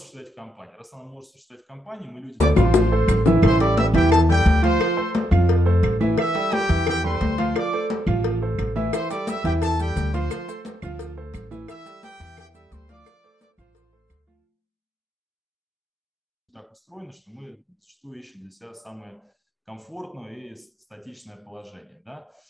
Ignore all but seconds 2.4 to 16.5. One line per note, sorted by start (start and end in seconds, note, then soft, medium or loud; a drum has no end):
2.40 2.51 D2 loud
2.40 2.51 A3 medium
2.40 2.51 A4 medium
2.40 2.51 C5 medium
2.40 2.48 D5 medium
2.40 2.48 D6 medium
2.40 maracas medium
2.56 3.04 A1 medium
2.56 2.85 F3 loud
2.56 2.85 F4 loud
2.56 3.22 C5 medium
2.56 2.85 F5 medium
2.56 3.22 C6 medium
2.56 high bongo medium
2.56 claves medium
2.56 maracas soft
2.74 cowbell loud
2.74 high bongo loud
2.74 high conga medium
2.74 maracas medium
2.92 3.20 A3 medium
2.92 3.20 A4 medium
2.92 3.20 C5 medium
3.08 3.38 A1 medium
3.08 cowbell medium
3.08 low conga medium
3.08 claves medium
3.08 maracas medium
3.26 3.40 E3 medium
3.26 3.40 E4 medium
3.26 3.41 E5 medium
3.26 low bongo loud
3.26 low conga medium
3.26 maracas soft
3.42 3.90 A1 loud
3.42 3.57 E3 medium
3.42 3.57 E4 medium
3.42 3.60 C5 loud
3.42 3.57 E5 medium
3.42 3.60 C6 medium
3.42 cowbell loud
3.42 high conga soft
3.42 claves medium
3.60 3.88 G3 medium
3.60 3.89 G4 medium
3.60 3.89 A4 medium
3.60 3.77 D5 medium
3.60 3.76 D6 medium
3.60 cowbell medium
3.60 high conga soft
3.77 3.86 E5 loud
3.77 3.85 E6 medium
3.77 cowbell medium
3.77 high conga loud
3.94 4.42 E2 loud
3.94 4.23 E3 loud
3.94 4.23 E4 loud
3.94 4.11 G4 medium
3.94 4.23 E5 loud
3.94 4.11 G5 medium
3.94 cowbell medium
4.12 4.20 A4 medium
4.12 4.19 A5 loud
4.12 cowbell loud
4.12 high conga soft
4.12 low conga medium
4.12 claves medium
4.29 4.57 G3 medium
4.29 4.57 G4 medium
4.29 4.62 G4 medium
4.29 4.57 A4 medium
4.29 4.61 G5 loud
4.29 high conga soft
4.29 low conga medium
4.46 4.76 D2 medium
4.46 cowbell medium
4.46 high conga medium
4.62 4.77 F3 loud
4.62 4.77 F4 loud
4.62 5.12 C5 medium
4.62 4.77 F5 loud
4.62 5.12 C6 medium
4.62 cowbell medium
4.62 high conga medium
4.80 4.94 F3 medium
4.80 4.94 F4 medium
4.80 4.94 F5 medium
4.80 cowbell loud
4.80 claves medium
4.97 5.25 A3 medium
4.97 5.25 A4 medium
4.97 5.26 C5 medium
4.97 high conga soft
5.15 cowbell medium
5.15 high conga loud
5.31 5.79 F2 loud
5.31 5.60 F3 medium
5.31 5.60 F4 medium
5.31 5.60 F5 medium
5.31 high conga soft
5.31 claves medium
5.49 cowbell loud
5.49 high conga soft
5.66 5.94 A3 medium
5.66 5.94 A4 medium
5.66 5.95 C5 medium
5.66 high conga soft
5.83 6.13 A1 medium
5.83 cowbell medium
5.83 high conga soft
5.83 claves medium
6.01 6.15 E3 loud
6.01 6.15 E4 medium
6.01 6.15 E5 loud
6.01 high conga medium
6.18 6.32 E3 medium
6.18 6.32 E4 medium
6.18 6.32 E5 medium
6.18 6.51 E5 loud
6.18 6.51 E6 medium
6.18 cowbell loud
6.18 high conga soft
6.18 claves medium
6.35 6.63 G3 medium
6.35 6.63 G4 medium
6.35 6.64 A4 medium
6.35 cowbell medium
6.35 high conga soft
6.52 6.87 G4 medium
6.52 6.86 G5 loud
6.52 cowbell medium
6.52 high conga loud
6.69 7.17 E2 loud
6.69 6.98 E3 medium
6.69 6.98 E4 loud
6.69 6.98 E5 loud
6.69 cowbell medium
6.87 7.04 G4 medium
6.87 7.03 G5 loud
6.87 cowbell loud
6.87 high conga soft
6.87 low conga medium
6.87 claves medium
7.04 7.32 G3 medium
7.04 7.32 G4 medium
7.04 7.33 A4 medium
7.04 7.52 C5 medium
7.04 7.52 C6 medium
7.04 high conga soft
7.04 low conga medium
7.21 7.51 D2 medium
7.21 cowbell medium
7.21 high conga medium
7.38 7.52 F3 loud
7.38 7.52 F4 loud
7.38 7.53 F5 loud
7.38 cowbell medium
7.38 high conga medium
7.55 7.69 F3 medium
7.55 7.70 F4 medium
7.55 7.88 D5 medium
7.55 7.70 F5 medium
7.55 7.89 D6 medium
7.55 cowbell loud
7.55 high conga soft
7.55 claves medium
7.73 8.01 A3 medium
7.73 8.01 A4 medium
7.73 8.01 C5 medium
7.73 high conga soft
7.90 cowbell medium
7.90 high conga loud
8.07 8.55 A1 loud
8.07 8.35 F3 loud
8.07 8.36 F4 medium
8.07 8.36 F5 medium
8.07 claves medium
8.24 cowbell loud
8.24 high conga soft
8.42 8.70 A3 medium
8.42 8.70 A4 medium
8.42 8.70 C5 medium
8.42 high conga soft
8.58 8.89 A1 medium
8.58 cowbell medium
8.58 high conga soft
8.58 claves medium
8.76 8.90 E3 medium
8.76 8.90 E4 loud
8.76 8.90 E5 loud
8.76 high conga medium
8.93 9.07 E3 medium
8.93 9.08 E4 medium
8.93 9.10 C5 loud
8.93 9.08 E5 medium
8.93 9.10 C6 medium
8.93 cowbell loud
8.93 claves medium
8.93 maracas medium
9.10 9.39 G3 medium
9.10 9.39 G4 medium
9.10 9.39 A4 medium
9.10 9.27 D5 medium
9.10 9.27 D6 medium
9.10 cowbell medium
9.10 high conga soft
9.10 maracas medium
9.27 9.46 E5 loud
9.27 9.46 E6 medium
9.27 cowbell medium
9.27 high conga loud
9.27 maracas medium
9.44 9.93 E2 medium
9.44 9.73 E3 loud
9.44 9.73 E4 loud
9.44 9.53 G4 medium
9.44 9.73 E5 medium
9.44 9.53 G5 loud
9.44 cowbell medium
9.44 maracas soft
9.62 9.79 A4 medium
9.62 9.78 A5 loud
9.62 cowbell loud
9.62 high conga soft
9.62 low conga medium
9.62 claves medium
9.62 maracas medium
9.79 10.08 G3 medium
9.79 10.08 G4 medium
9.79 10.12 G4 medium
9.79 10.08 A4 medium
9.79 10.12 G5 loud
9.79 high conga soft
9.79 maracas medium
9.96 10.27 D2 loud
9.96 cowbell medium
9.96 high conga medium
9.96 maracas medium
10.13 10.28 F3 loud
10.13 10.28 F4 loud
10.13 10.62 C5 loud
10.13 10.28 F5 loud
10.13 10.62 C6 medium
10.13 cowbell medium
10.13 high conga medium
10.13 maracas soft
10.30 10.45 F3 medium
10.30 10.45 F4 medium
10.30 10.45 F5 medium
10.30 cowbell loud
10.30 high conga soft
10.30 claves medium
10.30 maracas medium
10.48 10.76 A3 medium
10.48 10.77 A4 medium
10.48 10.77 C5 medium
10.48 high conga soft
10.48 maracas medium
10.65 cowbell medium
10.65 high conga loud
10.65 maracas medium
10.82 11.31 D2 medium
10.82 11.11 F3 loud
10.82 11.11 F4 loud
10.82 11.11 F5 loud
10.82 high conga soft
10.82 claves medium
10.82 maracas soft
10.99 cowbell loud
10.99 high conga soft
10.99 maracas medium
11.17 11.45 A3 medium
11.17 11.45 A4 medium
11.17 11.46 C5 medium
11.17 high conga soft
11.34 11.64 A1 loud
11.34 cowbell medium
11.34 high conga soft
11.34 claves medium
11.34 maracas medium
11.51 11.65 E3 loud
11.51 11.65 E4 loud
11.51 11.66 E5 loud
11.51 high conga medium
11.51 maracas soft
11.68 11.82 E3 medium
11.68 11.83 E4 medium
11.68 11.83 E5 medium
11.68 12.01 E5 loud
11.68 12.01 E6 medium
11.68 cowbell loud
11.68 claves medium
11.68 maracas medium
11.85 12.14 G3 medium
11.85 12.14 G4 medium
11.85 12.14 A4 medium
11.85 cowbell medium
11.85 high conga soft
11.85 maracas medium
12.03 12.36 G4 medium
12.03 12.36 G5 loud
12.03 cowbell medium
12.03 high conga loud
12.03 maracas medium
12.20 12.68 E2 medium
12.20 12.49 E3 medium
12.20 12.49 E4 loud
12.20 12.49 E5 medium
12.20 cowbell medium
12.20 maracas soft
12.37 12.46 G4 medium
12.37 12.46 G5 loud
12.37 cowbell loud
12.37 high conga soft
12.37 low conga medium
12.37 claves medium
12.37 maracas medium
12.54 12.83 G3 medium
12.54 12.83 G4 medium
12.54 12.83 A4 medium
12.54 12.71 E5 medium
12.54 12.71 E6 medium
12.54 high conga soft
12.54 maracas medium
12.71 13.02 D2 medium
12.71 12.89 C5 medium
12.71 12.90 C6 medium
12.71 cowbell medium
12.71 high conga medium
12.71 maracas medium
12.89 13.03 F3 loud
12.89 13.04 F4 loud
12.89 13.38 D5 loud
12.89 13.04 F5 loud
12.89 13.38 D6 medium
12.89 cowbell medium
12.89 high conga medium
12.89 maracas soft
13.06 13.21 F3 medium
13.06 13.21 F4 medium
13.06 13.21 F5 medium
13.06 cowbell loud
13.06 claves medium
13.06 maracas medium
13.24 13.52 A3 medium
13.24 13.52 A4 medium
13.24 13.52 C5 medium
13.24 high conga soft
13.41 13.50 D5 medium
13.41 13.50 D6 medium
13.41 cowbell medium
13.41 high conga loud
13.41 maracas medium
13.58 14.06 A1 medium
13.58 13.86 F3 medium
13.58 13.87 F4 loud
13.58 14.24 C5 medium
13.58 13.87 F5 loud
13.58 14.24 C6 medium
13.58 high conga soft
13.58 claves medium
13.58 maracas soft
13.75 cowbell loud
13.75 maracas medium
13.93 14.21 A3 medium
13.93 14.21 A4 medium
13.93 14.21 C5 medium
13.93 high conga soft
14.10 14.40 D2 medium
14.10 cowbell medium
14.10 high conga soft
14.10 claves medium
14.10 maracas medium
14.27 14.41 F3 loud
14.27 14.41 F4 medium
14.27 14.42 F5 medium
14.27 high conga loud
14.27 maracas soft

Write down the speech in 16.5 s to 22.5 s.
так устроены, что мы зачастую ищем для себя самое комфортное и статичное положение. Да?